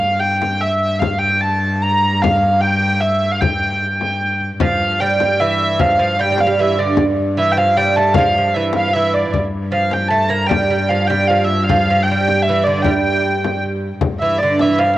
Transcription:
Already playing: viola da gamba G2, hurdy-gurdy F5
0.03 frame drum
0.20 hurdy-gurdy G5
0.42 frame drum
0.61 hurdy-gurdy E5, frame drum
1.00 hurdy-gurdy F5, frame drum
1.19 hurdy-gurdy G5
1.23 frame drum
1.41 hurdy-gurdy A5
1.82 hurdy-gurdy A#5, frame drum
2.22 hurdy-gurdy F5, frame drum
2.44 frame drum
2.61 hurdy-gurdy G5
3.00 hurdy-gurdy E5, frame drum
3.31 hurdy-gurdy F5
3.41 hurdy-gurdy G5, frame drum
4.01 frame drum
4.40 frame drum
4.59 viola da gamba G2, lute F3, hurdy-gurdy F5, frame drum
4.81 frame drum
5.00 lute G3, hurdy-gurdy G5
5.20 frame drum
5.40 lute E3, hurdy-gurdy E5, frame drum
5.79 lute F3, hurdy-gurdy F5, frame drum
5.99 lute F3, frame drum
6.19 lute G3, hurdy-gurdy G5
6.32 lute G3
6.38 hurdy-gurdy F5, frame drum
6.47 lute G3
6.59 lute E3, hurdy-gurdy E5, frame drum
6.79 lute D3, hurdy-gurdy D5
6.97 frame drum
7.17 frame drum
7.38 lute E3, hurdy-gurdy E5
7.52 hurdy-gurdy G5
7.57 lute F3, hurdy-gurdy F5
7.76 lute G3, hurdy-gurdy G5, frame drum
7.96 lute A3, hurdy-gurdy A5
8.14 lute F3, hurdy-gurdy F5, frame drum
8.34 lute F3, frame drum
8.54 lute E3, hurdy-gurdy E5
8.73 hurdy-gurdy F5, frame drum
8.88 lute F3
8.93 lute E3, hurdy-gurdy E5, frame drum
9.14 hurdy-gurdy D5, frame drum
9.34 viola da gamba G2, frame drum
9.54 frame drum
9.72 lute F3, hurdy-gurdy F5
9.91 hurdy-gurdy G5, frame drum
10.09 lute A3, hurdy-gurdy A5
10.13 frame drum
10.29 lute A#3, hurdy-gurdy A#5
10.47 lute G3, hurdy-gurdy G5
10.51 frame drum
10.70 lute G3, frame drum
10.89 lute F3, hurdy-gurdy F5
11.08 lute G3, hurdy-gurdy G5, frame drum
11.28 lute F3, hurdy-gurdy F5, frame drum
11.45 hurdy-gurdy E5
11.64 hurdy-gurdy F5
11.69 lute F3, frame drum
11.89 lute F3, frame drum
12.03 hurdy-gurdy G5
12.11 lute G3
12.28 frame drum
12.42 hurdy-gurdy E5
12.48 lute E3, frame drum
12.64 lute D3, hurdy-gurdy D5
12.82 lute G3, hurdy-gurdy G5, frame drum
13.44 frame drum
13.64 frame drum
14.01 viola da gamba G2, frame drum
14.20 lute E3, hurdy-gurdy E5
14.39 lute D3, hurdy-gurdy D5, frame drum
14.59 lute E3, hurdy-gurdy E5, frame drum
14.79 lute F3, hurdy-gurdy F5
14.93 lute F3

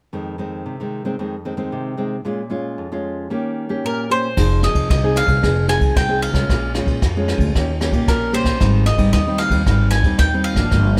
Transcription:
0.13 nylon-string guitar F2 D#3 G#3 C4
0.38 nylon-string guitar D#3 G#3 C4
0.66 nylon-string guitar C3
0.80 nylon-string guitar D#3 G#3 C4
1.05 nylon-string guitar D#3 G#3 C4
1.19 nylon-string guitar F2 D#3 G#3 C4
1.45 nylon-string guitar D#3 G#3 C4
1.57 nylon-string guitar D#3 G#3 C4
1.72 nylon-string guitar C3
1.97 nylon-string guitar D#3 G#3 C4
2.25 nylon-string guitar A#2 G#3 C#4 F4
2.50 nylon-string guitar G#3 C#4 F4
2.78 nylon-string guitar F2
2.92 nylon-string guitar G#3 C#4 F4
3.30 nylon-string guitar D#3 A#3 C#4 G4
3.69 nylon-string guitar A#3 C#4 G4
3.84 nylon-string guitar A#2, mandolin A#4
4.10 nylon-string guitar A#3 C#4 G4, mandolin C5
4.37 upright bass F1, nylon-string guitar F3 C4 D#4 G#4, kick, cross-stick, crash
4.62 nylon-string guitar C4 D#4 G#4, mandolin D#5, cross-stick, ride
4.73 upright bass F1, kick, ride
4.89 upright bass C2, nylon-string guitar C3, mandolin D#5, kick, cross-stick, ride
5.03 nylon-string guitar C4 D#4 G#4
5.16 mandolin F5, cross-stick, ride
5.26 upright bass C2, nylon-string guitar C4 D#4 G#4, kick, ride
5.42 upright bass F1, nylon-string guitar F3 C4 D#4 G#4, kick, cross-stick, ride
5.67 nylon-string guitar C4 D#4 G#4, mandolin G#5, cross-stick, ride
5.80 upright bass C2, kick, ride
5.95 upright bass C2, nylon-string guitar C3, mandolin G5, kick, cross-stick, ride
6.09 nylon-string guitar C4 D#4 G#4
6.22 mandolin F5, ride
6.32 upright bass C2, nylon-string guitar G#3 C#4 F4, kick, cross-stick, ride
6.49 upright bass A#1, nylon-string guitar A#2, kick, cross-stick, ride
6.74 nylon-string guitar G#3 C#4 F4, cross-stick, ride
6.86 upright bass A#1, kick, ride
7.02 upright bass F2, nylon-string guitar F2, kick, cross-stick, ride
7.16 nylon-string guitar G#3 C#4 F4
7.28 cross-stick, ride
7.38 upright bass D2, kick, ride
7.55 upright bass D#2, nylon-string guitar D#3 A#3 C#4 G4, kick, cross-stick, ride
7.80 nylon-string guitar A#3 C#4 G4, cross-stick, ride
7.91 upright bass A#1, nylon-string guitar A#3 C#4 G4, kick, ride
8.07 upright bass A#1, nylon-string guitar A#2, mandolin A#4, kick, cross-stick, ride
8.32 nylon-string guitar A#3 C#4 G4, mandolin C5, ride
8.44 upright bass A#1, kick, cross-stick, ride
8.60 upright bass G#1, nylon-string guitar G#2 G3 C4 D#4, kick, cross-stick, ride
8.86 mandolin D#5, cross-stick, ride
8.97 upright bass G#1, nylon-string guitar G3 C4 D#4, kick, ride
9.13 upright bass D#2, nylon-string guitar D#3, mandolin D#5, kick, cross-stick, ride
9.27 nylon-string guitar G3 C4 D#4
9.38 mandolin F5, cross-stick, ride
9.50 upright bass D#2, nylon-string guitar G3 C4 D#4, kick, ride
9.66 upright bass G#1, nylon-string guitar G#2 G3 C4 D#4, kick, cross-stick, ride
9.91 mandolin G#5, cross-stick, ride
10.02 upright bass D#2, nylon-string guitar G3 C4 D#4, kick, ride
10.18 upright bass D#2, nylon-string guitar D#3, mandolin G5, kick, cross-stick, ride
10.34 nylon-string guitar G3 C4 D#4
10.44 mandolin F5, ride
10.55 upright bass G#1, nylon-string guitar F3 A#3 D4, kick, cross-stick, ride
10.71 upright bass G1, nylon-string guitar G2, kick, cross-stick, ride

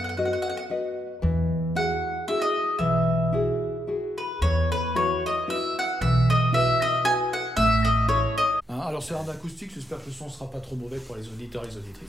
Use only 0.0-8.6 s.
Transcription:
Already playing: upright bass F#2, nylon-string guitar B3
0.04 mandolin F#5
0.09 mandolin F#5
0.17 nylon-string guitar F#4 B4 D#5, mandolin F#5
0.25 mandolin F#5
0.33 mandolin F#5
0.42 mandolin F#5
0.49 mandolin F#5
0.57 mandolin F#5
0.70 nylon-string guitar F#4 B4 D#5
1.22 upright bass E2, nylon-string guitar E3
1.75 nylon-string guitar E4 F#4 G#4, mandolin F#5
2.28 nylon-string guitar E4 F#4 G#4, mandolin E5
2.42 mandolin D#5
2.79 upright bass B1, nylon-string guitar E3, mandolin E5
3.32 nylon-string guitar E4 F#4 G#4
3.87 nylon-string guitar E4 F#4 G#4
4.18 mandolin B4
4.42 upright bass E2, nylon-string guitar E3, mandolin C#5
4.72 mandolin B4
4.95 nylon-string guitar E4 F#4 B4, mandolin C#5
5.26 mandolin D#5
5.48 nylon-string guitar E4 F#4 B4, mandolin E5
5.79 mandolin F#5
6.01 upright bass B1, nylon-string guitar E3, mandolin E5
6.30 mandolin D#5
6.53 nylon-string guitar E4 F#4 B4, mandolin E5
6.82 mandolin D#5
7.04 nylon-string guitar E4 F#4 B4, mandolin G#5
7.33 mandolin F#5
7.57 upright bass A1, nylon-string guitar A3, mandolin E5
7.85 mandolin D#5
8.08 nylon-string guitar E4 A4 C#5, mandolin C#5
8.38 mandolin D#5

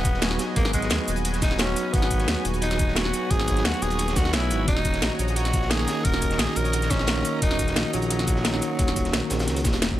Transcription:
Already playing: analog synth bass D#1, tine electric piano F#3 B3 D#4 G#4, tenor saxophone B3, analog synth pad F#4 B4 D#5 G#5
0.05 kick, closed hi-hat, cabasa
0.14 snare
0.20 tine electric piano F#3 B3 D#4 F#4, snare, closed hi-hat
0.31 snare
0.39 snare, closed hi-hat, cabasa
0.53 analog synth bass G#1, tine electric piano F#3 B3, tenor saxophone A#3, kick, closed hi-hat
0.57 tine electric piano D#4 G#4
0.65 snare, closed hi-hat
0.73 tenor saxophone G#3, kick, closed hi-hat, cabasa
0.82 snare, closed hi-hat
0.90 analog synth bass D#2, snare, closed hi-hat
1.08 analog synth bass D#1, closed hi-hat, cabasa
1.16 closed hi-hat, cabasa
1.25 closed hi-hat
1.33 snare, closed hi-hat, cabasa
1.42 tenor saxophone D#4, kick, snare, closed hi-hat, cabasa
1.51 snare
1.57 tine electric piano F#3 B3 D#4 F#4, tenor saxophone C#4, snare, closed hi-hat
1.67 snare
1.76 closed hi-hat, cabasa
1.90 analog synth bass G#1, tine electric piano F#3 B3, tenor saxophone B3, analog synth pad C#5, kick, closed hi-hat
1.95 tine electric piano D#4 G#4, closed hi-hat
2.02 snare
2.11 kick, closed hi-hat, cabasa
2.19 snare, closed hi-hat
2.28 analog synth bass D#2, snare, closed hi-hat
2.45 analog synth bass D#1, closed hi-hat, cabasa
2.54 closed hi-hat, cabasa
2.62 tenor saxophone D#4, closed hi-hat
2.71 snare, closed hi-hat, cabasa
2.79 kick, closed hi-hat, cabasa
2.88 snare
2.95 tine electric piano F#3 B3 D#4 F#4, tenor saxophone F#4, snare, closed hi-hat
3.05 snare
3.14 closed hi-hat, cabasa
3.27 analog synth bass G#1, tine electric piano F#3 B3, tenor saxophone G#4, kick, closed hi-hat
3.32 tine electric piano D#4 G#4
3.39 snare, closed hi-hat
3.48 kick, closed hi-hat, cabasa
3.57 snare, closed hi-hat
3.65 analog synth bass D#2, tenor saxophone F#4, snare, closed hi-hat
3.74 closed hi-hat
3.82 analog synth bass D#1, tenor saxophone G#4, closed hi-hat, cabasa
3.90 closed hi-hat, cabasa
3.99 closed hi-hat
4.08 snare, closed hi-hat, cabasa
4.16 analog synth bass D#2, tenor saxophone F#4, kick, snare, closed hi-hat, cabasa
4.25 snare
4.33 analog synth bass B1, tenor saxophone E4, snare, closed hi-hat
4.42 snare
4.49 analog synth bass G#1, tine electric piano F#3 B3 D#4 B4, closed hi-hat, cabasa
4.64 analog synth bass D#1, tine electric piano D#3 A#3, tenor saxophone D#4, analog synth pad D#5 A#5, kick, closed hi-hat
4.69 tine electric piano C#4 F#4
4.77 snare
4.85 kick, closed hi-hat, cabasa
4.93 snare, closed hi-hat
5.02 analog synth bass A#1, snare, closed hi-hat
5.19 analog synth bass A#1, closed hi-hat, cabasa
5.28 tenor saxophone G#4, closed hi-hat, cabasa
5.36 tenor saxophone F#4, closed hi-hat
5.45 snare, closed hi-hat, cabasa
5.53 kick, closed hi-hat, cabasa
5.62 snare
5.69 tine electric piano D#3 A#3 C#4 D#4, tenor saxophone G#4, snare, closed hi-hat
5.79 snare
5.88 snare, closed hi-hat, cabasa
6.02 analog synth bass D#1, tine electric piano D#3 A#3, tenor saxophone A#4, kick, closed hi-hat
6.06 tine electric piano C#4 F#4
6.13 snare, closed hi-hat
6.22 kick, closed hi-hat, cabasa
6.31 snare, closed hi-hat
6.39 analog synth bass A#1, tenor saxophone G#4, snare, closed hi-hat
6.56 analog synth bass A#1, tenor saxophone A#4, closed hi-hat, cabasa
6.65 closed hi-hat, cabasa
6.73 closed hi-hat
6.82 snare, closed hi-hat, cabasa
6.90 tenor saxophone C#4, kick, snare, closed hi-hat, cabasa
6.99 snare
7.06 tine electric piano D#3 A#3 C#4 D#4, snare, closed hi-hat
7.16 snare
7.25 closed hi-hat, cabasa
7.38 analog synth bass D#1, tine electric piano D#3 A#3, tenor saxophone D#4, kick, closed hi-hat
7.43 tine electric piano C#4 F#4, closed hi-hat
7.51 snare
7.59 kick, closed hi-hat, cabasa
7.67 snare, closed hi-hat
7.76 analog synth bass A#1, snare, closed hi-hat
7.93 analog synth bass A#1, tenor saxophone F#3, closed hi-hat, cabasa
8.02 closed hi-hat, cabasa
8.11 closed hi-hat
8.19 snare, closed hi-hat, cabasa
8.28 kick, closed hi-hat, cabasa
8.36 snare
8.43 tine electric piano D#3 A#3 C#4 D#4, snare, closed hi-hat
8.54 snare
8.62 closed hi-hat, cabasa
8.76 analog synth bass D#1, tine electric piano D#3 A#3, kick, closed hi-hat
8.80 tine electric piano C#4 F#4
8.87 snare, closed hi-hat
8.96 kick, closed hi-hat, cabasa
9.05 snare, closed hi-hat
9.13 analog synth bass A#1, snare, closed hi-hat
9.30 analog synth bass A#1, snare, closed hi-hat, cabasa
9.39 snare, closed hi-hat, cabasa
9.47 analog synth bass C#2, snare, closed hi-hat
9.56 closed hi-hat, cabasa
9.64 analog synth bass A#1, kick, snare, closed hi-hat, cabasa
9.73 analog synth bass D#1, snare, closed hi-hat
9.82 snare, closed hi-hat
9.91 kick, snare

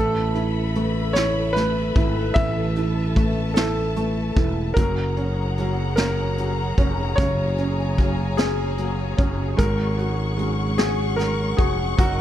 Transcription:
Already playing: fretless electric bass A1, steel-string acoustic guitar A3 B3 E4 A4, felt piano A3, grand piano A4, string section A4 B4 E5 B5
0.35 steel-string acoustic guitar B3 E4 A4, felt piano E4, closed hi-hat
0.74 steel-string acoustic guitar A3 B3 E4 A4, felt piano A3, closed hi-hat
1.13 steel-string acoustic guitar B3 E4 A4, felt piano E4, grand piano C#5, snare, closed hi-hat
1.18 steel-string acoustic guitar A3
1.53 steel-string acoustic guitar A3 B3, felt piano A3, grand piano B4, snare, closed hi-hat
1.57 steel-string acoustic guitar E4 A4
1.95 fretless electric bass G#1, steel-string acoustic guitar B3 E4 A4, felt piano E4, kick, closed hi-hat
2.34 fretless electric bass A1, felt piano E3, steel-string acoustic guitar A3 B3 E4 A4, grand piano E5, string section A5, kick, closed hi-hat
2.75 steel-string acoustic guitar B3 E4 A4, felt piano E4, closed hi-hat
3.14 steel-string acoustic guitar A3 B3 E4 A4, felt piano A3, kick, closed hi-hat
3.54 steel-string acoustic guitar A3 B3 E4 A4, felt piano E4, grand piano A4, snare, closed hi-hat
3.96 steel-string acoustic guitar A3 B3 E4 A4, felt piano A3, closed hi-hat
4.36 fretless electric bass E1, steel-string acoustic guitar B3 E4 A4, felt piano E4, kick, closed hi-hat
4.74 fretless electric bass F#1, steel-string acoustic guitar F#3 A#3, felt piano F#3, string section G#4 C#5 F#5 A#5, grand piano A#4, kick, closed hi-hat
4.78 steel-string acoustic guitar C#4 F#4 G#4
5.17 felt piano C#4, steel-string acoustic guitar C#4 F#4 G#4, closed hi-hat
5.57 felt piano F#3, steel-string acoustic guitar A#3 C#4 F#4 G#4, closed hi-hat
5.96 steel-string acoustic guitar F#3 A#3 C#4 F#4 G#4, felt piano C#4, grand piano A#4, snare, closed hi-hat
6.37 felt piano F#3, steel-string acoustic guitar A#3 C#4 F#4 G#4, closed hi-hat
6.78 fretless electric bass F1, felt piano C#4, steel-string acoustic guitar C#4 F#4 G#4, kick, closed hi-hat
7.16 fretless electric bass F#1, felt piano C#3, steel-string acoustic guitar F#3 A#3 C#4, grand piano C#5, string section G#5, kick, closed hi-hat
7.20 steel-string acoustic guitar F#4 G#4
7.58 felt piano C#4, steel-string acoustic guitar F#4 G#4, closed hi-hat
7.62 steel-string acoustic guitar C#4
7.98 felt piano F#3, steel-string acoustic guitar A#3 C#4 F#4 G#4, kick, closed hi-hat
8.37 steel-string acoustic guitar F#3 A#3 C#4 F#4 G#4, felt piano C#4, grand piano G#4, snare, closed hi-hat
8.78 felt piano F#3, steel-string acoustic guitar A#3 C#4 F#4, closed hi-hat
8.83 steel-string acoustic guitar G#4
9.17 fretless electric bass F#1, felt piano C#4, steel-string acoustic guitar F#4 G#4, kick, closed hi-hat
9.23 steel-string acoustic guitar C#4
9.57 fretless electric bass G#1, steel-string acoustic guitar G#2 C#3 F#3 C#4 F#4, felt piano G#3, grand piano A#4, string section F#5 C#6, kick, closed hi-hat
9.61 steel-string acoustic guitar G#4
9.97 steel-string acoustic guitar C#4 F#4 G#4, felt piano F#4, closed hi-hat
10.02 steel-string acoustic guitar F#3
10.37 steel-string acoustic guitar F#3 C#4 F#4, felt piano G#3, closed hi-hat
10.42 steel-string acoustic guitar G#4
10.77 steel-string acoustic guitar G#2 C#3 F#3 C#4 F#4 G#4, felt piano F#4, grand piano G#4, snare, closed hi-hat
11.16 steel-string acoustic guitar F#3 C#4, felt piano G#3, grand piano A#4, snare, closed hi-hat
11.21 steel-string acoustic guitar F#4 G#4
11.57 fretless electric bass F1, steel-string acoustic guitar C#4 F#4 G#4, felt piano F#4, grand piano G#4, kick, closed hi-hat
11.61 steel-string acoustic guitar F#3
11.97 fretless electric bass F#1, felt piano F#3, steel-string acoustic guitar F#3 C#4 D#4 A#4, grand piano F#4, string section A#4 D#5, kick, closed hi-hat

